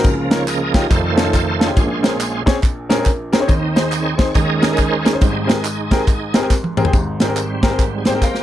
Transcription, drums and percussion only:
0.04 kick, tambourine, splash
0.31 snare, closed hi-hat, tambourine
0.48 clap, closed hi-hat, tambourine
0.74 kick, snare, closed hi-hat, tambourine
0.91 kick, clap, closed hi-hat, tambourine
1.17 snare, closed hi-hat, tambourine
1.34 kick, clap, closed hi-hat, tambourine
1.61 snare, closed hi-hat, tambourine
1.77 kick, closed hi-hat, tambourine
2.04 snare, closed hi-hat, tambourine
2.21 clap, closed hi-hat, tambourine
2.47 kick, snare, closed hi-hat, tambourine
2.63 kick, clap, closed hi-hat, tambourine
2.90 snare, closed hi-hat, tambourine
3.06 kick, clap, closed hi-hat, tambourine
3.33 snare, closed hi-hat, tambourine
3.49 kick, closed hi-hat, tambourine
3.76 snare, closed hi-hat, tambourine
3.92 clap, closed hi-hat, tambourine
4.19 kick, snare, closed hi-hat, tambourine
4.35 kick, clap, closed hi-hat, tambourine
4.62 snare, closed hi-hat, tambourine
4.78 kick, clap, closed hi-hat, tambourine
5.05 snare, closed hi-hat, tambourine
5.21 kick, closed hi-hat, tambourine
5.49 snare, closed hi-hat, tambourine
5.65 clap, closed hi-hat, tambourine
5.91 kick, snare, closed hi-hat, tambourine
6.08 kick, clap, closed hi-hat, tambourine
6.34 snare, closed hi-hat, tambourine
6.50 kick, snare, clap, tambourine
6.64 high tom
6.77 mid tom, tambourine
6.85 floor tom
6.93 kick, closed hi-hat, tambourine
7.20 snare, closed hi-hat, tambourine
7.37 clap, closed hi-hat, tambourine
7.63 kick, snare, closed hi-hat, tambourine
7.79 kick, clap, closed hi-hat, tambourine
8.05 snare, closed hi-hat, tambourine
8.22 kick, snare, clap, tambourine
8.35 snare

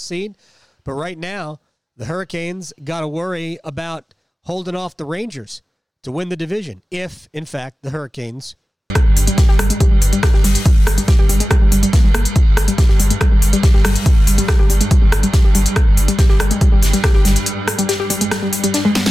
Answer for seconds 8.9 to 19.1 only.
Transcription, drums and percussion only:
8.95 kick, cross-stick, closed hi-hat
9.17 open hi-hat, ride
9.27 closed hi-hat
9.38 kick, snare, closed hi-hat, ride
9.49 snare
9.59 cross-stick, open hi-hat, ride
9.70 closed hi-hat
9.80 kick, closed hi-hat, ride
9.92 ride
10.01 open hi-hat, ride
10.13 closed hi-hat
10.23 kick, cross-stick, snare, closed hi-hat
10.34 snare
10.44 open hi-hat
10.55 closed hi-hat
10.65 kick, closed hi-hat, ride
10.86 cross-stick, open hi-hat, ride
10.97 closed hi-hat, ride
11.08 kick, snare, closed hi-hat, ride
11.29 open hi-hat, ride
11.40 closed hi-hat
11.51 kick, cross-stick, closed hi-hat
11.72 open hi-hat, ride
11.83 closed hi-hat, ride
11.93 kick, snare, closed hi-hat
12.14 cross-stick, open hi-hat, ride
12.25 closed hi-hat
12.35 kick, closed hi-hat, ride
12.57 cross-stick, open hi-hat, ride
12.68 closed hi-hat
12.78 kick, snare, closed hi-hat, ride
12.89 snare
12.99 open hi-hat, ride
13.10 closed hi-hat
13.21 kick, cross-stick, closed hi-hat
13.31 ride
13.42 open hi-hat, ride
13.53 closed hi-hat
13.63 kick, snare, closed hi-hat, ride
13.75 snare
13.85 cross-stick, open hi-hat
13.96 closed hi-hat
14.06 kick, closed hi-hat, ride
14.27 open hi-hat, ride
14.38 closed hi-hat, ride
14.48 kick, cross-stick, snare, closed hi-hat
14.70 open hi-hat, ride
14.81 closed hi-hat
14.91 kick, closed hi-hat, ride
15.12 cross-stick, open hi-hat, ride
15.23 closed hi-hat, ride
15.33 kick, snare, closed hi-hat, ride
15.54 open hi-hat, ride
15.66 closed hi-hat
15.76 kick, cross-stick, closed hi-hat
15.97 open hi-hat, ride
16.08 closed hi-hat
16.18 kick, snare, closed hi-hat, ride
16.29 snare
16.40 cross-stick, open hi-hat, ride
16.51 closed hi-hat
16.61 kick, closed hi-hat, ride
16.72 ride
16.82 snare, open hi-hat, ride
16.93 snare, closed hi-hat
17.04 kick, cross-stick, snare, closed hi-hat
17.14 snare
17.25 snare, open hi-hat, ride
17.36 snare, closed hi-hat
17.46 closed hi-hat, ride
17.68 cross-stick, open hi-hat
17.78 closed hi-hat, ride
17.89 snare, closed hi-hat, ride
18.10 open hi-hat, ride
18.21 closed hi-hat
18.31 cross-stick, snare, closed hi-hat
18.53 open hi-hat, ride
18.64 closed hi-hat, ride
18.74 snare, closed hi-hat, ride
18.95 snare, open hi-hat
19.06 snare, closed hi-hat

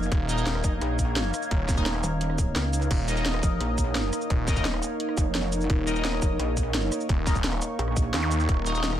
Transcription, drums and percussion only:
0.03 shaker
0.12 kick, closed hi-hat
0.29 closed hi-hat, shaker
0.38 shaker
0.47 snare, closed hi-hat
0.55 cross-stick
0.64 kick, closed hi-hat, shaker
0.81 cross-stick, closed hi-hat
0.99 kick, closed hi-hat, shaker
1.16 snare, closed hi-hat
1.34 cross-stick, closed hi-hat, shaker
1.42 shaker
1.51 kick, closed hi-hat
1.69 kick, snare, closed hi-hat, shaker
1.77 kick, shaker
1.86 snare, closed hi-hat
1.95 cross-stick
2.04 closed hi-hat, shaker
2.21 closed hi-hat
2.30 cross-stick
2.38 kick, closed hi-hat, shaker
2.56 snare, closed hi-hat
2.73 closed hi-hat, shaker
2.82 closed hi-hat, shaker
2.91 kick, closed hi-hat, crash
3.08 closed hi-hat, shaker
3.17 shaker
3.26 snare, closed hi-hat
3.34 cross-stick
3.43 kick, closed hi-hat, shaker
3.61 cross-stick, closed hi-hat
3.78 kick, closed hi-hat, shaker
3.95 snare, closed hi-hat
4.13 cross-stick, closed hi-hat, shaker
4.22 shaker
4.30 kick, closed hi-hat
4.48 kick, snare, closed hi-hat, shaker
4.56 kick, shaker
4.65 snare, closed hi-hat
4.74 cross-stick
4.83 closed hi-hat, shaker
5.00 closed hi-hat
5.09 cross-stick
5.17 kick, closed hi-hat, shaker
5.35 snare, closed hi-hat
5.52 closed hi-hat, shaker
5.61 shaker
5.70 kick, closed hi-hat
5.87 closed hi-hat, shaker
5.96 shaker
6.05 snare, closed hi-hat
6.13 cross-stick
6.22 kick, closed hi-hat, shaker
6.39 cross-stick, closed hi-hat
6.57 kick, closed hi-hat, shaker
6.74 snare, closed hi-hat
6.92 cross-stick, closed hi-hat, shaker
7.01 shaker
7.09 kick, closed hi-hat
7.27 kick, snare, closed hi-hat, shaker
7.35 kick, shaker
7.44 snare, closed hi-hat
7.53 cross-stick, closed hi-hat
7.62 closed hi-hat, shaker
7.79 closed hi-hat
7.88 cross-stick
7.96 kick, closed hi-hat, shaker
8.14 snare, closed hi-hat
8.31 closed hi-hat, shaker
8.40 closed hi-hat, shaker
8.49 kick, closed hi-hat
8.66 closed hi-hat, shaker
8.75 shaker
8.84 snare, closed hi-hat
8.92 cross-stick

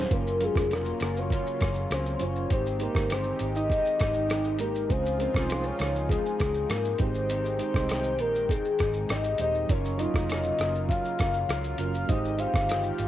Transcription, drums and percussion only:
0.11 kick, closed hi-hat, shaker
0.27 shaker
0.40 closed hi-hat, shaker
0.55 kick, cross-stick, shaker
0.71 cross-stick, closed hi-hat, shaker
0.85 shaker
1.00 cross-stick, closed hi-hat, shaker
1.17 shaker
1.30 kick, closed hi-hat, shaker
1.46 shaker
1.61 kick, cross-stick, closed hi-hat, shaker
1.74 shaker
1.91 cross-stick, closed hi-hat, shaker
2.06 shaker
2.19 closed hi-hat, shaker
2.36 shaker
2.50 kick, closed hi-hat, shaker
2.66 shaker
2.80 closed hi-hat, shaker
2.95 kick, cross-stick, shaker
3.10 cross-stick, closed hi-hat, shaker
3.23 shaker
3.39 closed hi-hat, shaker
3.55 shaker
3.70 kick, closed hi-hat, shaker
3.86 shaker
4.00 kick, cross-stick, closed hi-hat, shaker
4.14 shaker
4.30 cross-stick, closed hi-hat, shaker
4.44 shaker
4.59 closed hi-hat, shaker
4.75 shaker
4.90 kick, closed hi-hat, shaker
5.06 shaker
5.20 closed hi-hat, shaker
5.35 kick, cross-stick, shaker
5.50 cross-stick, closed hi-hat, shaker
5.64 shaker
5.79 cross-stick, closed hi-hat, shaker
5.96 shaker
6.09 kick, closed hi-hat, shaker
6.26 shaker
6.40 kick, cross-stick, closed hi-hat, shaker
6.54 shaker
6.70 cross-stick, closed hi-hat, shaker
6.85 shaker
6.98 kick, closed hi-hat, shaker
7.15 shaker
7.30 closed hi-hat, shaker
7.45 shaker
7.59 closed hi-hat, shaker
7.74 kick, cross-stick, shaker
7.89 cross-stick, closed hi-hat, shaker
8.03 shaker
8.19 closed hi-hat, shaker
8.35 shaker
8.49 kick, closed hi-hat, shaker
8.65 shaker
8.79 kick, cross-stick, closed hi-hat, shaker
8.93 shaker
9.09 cross-stick, closed hi-hat, shaker
9.24 shaker
9.38 closed hi-hat, shaker
9.55 shaker
9.69 kick, closed hi-hat, shaker
9.85 shaker
9.99 closed hi-hat, shaker
10.14 kick, cross-stick, shaker
10.29 cross-stick, closed hi-hat, shaker
10.43 shaker
10.58 cross-stick, closed hi-hat, shaker
10.75 shaker
10.89 kick, closed hi-hat, shaker
11.05 shaker
11.19 kick, cross-stick, closed hi-hat, shaker
11.33 shaker
11.49 cross-stick, closed hi-hat, shaker
11.64 shaker
11.78 closed hi-hat, shaker
11.94 shaker
12.09 kick, closed hi-hat, shaker
12.25 shaker
12.39 closed hi-hat, shaker
12.54 kick, cross-stick, shaker
12.69 cross-stick, closed hi-hat, shaker
12.83 shaker
12.99 closed hi-hat, shaker

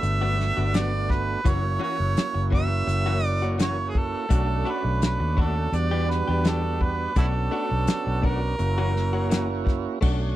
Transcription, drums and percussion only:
0.03 closed hi-hat
0.40 snare
0.74 snare, closed hi-hat
1.10 kick, snare
1.45 kick, closed hi-hat
2.17 snare, closed hi-hat
2.52 kick
2.89 closed hi-hat
3.59 snare, closed hi-hat
3.95 kick
4.30 kick, closed hi-hat
5.02 snare, closed hi-hat
5.38 kick
5.73 closed hi-hat
6.10 snare
6.44 snare, closed hi-hat
6.81 kick
7.16 kick, closed hi-hat
7.87 snare, closed hi-hat
8.24 kick
8.59 closed hi-hat
8.96 snare
9.31 snare, closed hi-hat
9.67 kick, snare
10.02 kick, crash

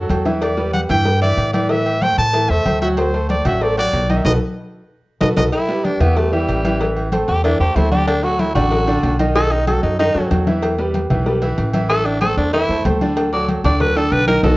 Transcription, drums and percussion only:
0.09 cowbell, high conga, low agogo
0.26 low bongo, high conga, low agogo
0.42 cowbell, high conga, low agogo
0.57 cowbell, high conga
0.73 cowbell, high conga, low agogo
0.89 cowbell, high conga, low conga, low agogo
1.05 cowbell, high conga
1.22 high conga, low agogo
1.38 cowbell, high conga, low agogo
1.53 cowbell, high conga, low agogo
1.69 cowbell, high conga
1.86 high conga, low agogo
2.01 cowbell, high conga, low agogo
2.17 cowbell, high conga
2.33 cowbell, high conga, low agogo
2.50 high conga
2.66 cowbell, high conga, low agogo
2.82 high conga, low agogo
2.97 cowbell, low agogo
3.14 cowbell, high conga
3.29 cowbell, high conga, low agogo
3.45 cowbell, high conga, low conga, low agogo
3.61 cowbell, high conga
3.77 high conga, low agogo
3.93 cowbell, high conga, low timbale, low agogo
4.09 cowbell, high conga, low agogo
4.25 cowbell, high conga, high timbale
5.20 cowbell, high conga, high timbale
5.36 cowbell, high conga, high timbale
5.52 cowbell, high conga, low agogo
5.69 cowbell, high conga
5.85 cowbell, high conga, low agogo
6.01 cowbell, high conga, low conga, low agogo
6.16 cowbell, high conga
6.33 high conga, low agogo
6.48 cowbell, high conga, low agogo
6.64 cowbell, high conga, low agogo
6.80 cowbell, high conga
6.96 high conga, low agogo
7.12 cowbell, high conga, low agogo
7.28 cowbell, high conga
7.44 cowbell, high conga, low agogo
7.60 high conga
7.76 cowbell, high conga, low timbale, low agogo
7.92 high conga, low agogo
8.07 cowbell, high conga, low agogo
8.23 cowbell, high conga
8.39 cowbell, high conga, low agogo
8.55 cowbell, high conga, low conga, low agogo
8.71 cowbell, high conga
8.87 high conga, low agogo
9.03 cowbell, high conga, low timbale, low agogo
9.19 cowbell, high conga, low agogo
9.35 cowbell, high bongo, high conga
9.51 high bongo, high conga, low agogo
9.67 cowbell, high bongo, high conga, low agogo
9.83 cowbell, high conga
9.99 cowbell, low bongo, high conga, low agogo
10.15 low bongo, high conga
10.31 cowbell, low bongo, high conga, low agogo
10.47 low bongo, high conga, low agogo
10.62 cowbell, high conga, low agogo
10.79 cowbell, high conga
10.94 cowbell, high conga, low agogo
11.10 cowbell, high conga, low conga, low agogo
11.26 cowbell, high conga
11.42 high conga, low agogo
11.58 cowbell, high conga, low agogo
11.74 cowbell, high conga, low agogo
11.90 cowbell, high conga
12.06 high conga, low agogo
12.21 cowbell, high conga, low agogo
12.38 cowbell, high conga
12.53 cowbell, high conga, low agogo
12.69 high conga
12.85 cowbell, high conga, low timbale, low agogo
13.01 high conga, low agogo
13.17 cowbell, high conga, low agogo
13.33 cowbell, high conga
13.48 cowbell, high conga, low agogo
13.64 cowbell, high conga, low conga, low agogo
13.80 cowbell, high conga, low conga
13.96 high conga, low agogo
14.12 cowbell, high conga, low agogo
14.28 cowbell, high conga, low agogo
14.44 cowbell, high conga, high timbale

